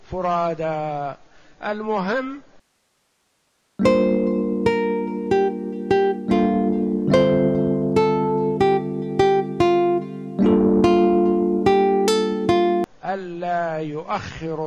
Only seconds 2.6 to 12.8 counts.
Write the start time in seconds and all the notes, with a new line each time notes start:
3.79 G3 A#3 D4
3.85 F4 A#4 C5
4.66 A#4
5.31 G4
5.91 G4
6.29 G3 A#3 D4 F4 A4
7.08 D3 G3 C4
7.12 F4 A4 C5 E5
7.96 A4
8.61 G4
9.19 G4
9.60 F4
10.39 G3 A#3 D4
10.44 F4 A4
10.84 F4
11.66 G4
12.08 A4
12.49 F4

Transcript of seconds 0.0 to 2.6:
فرادا. المهم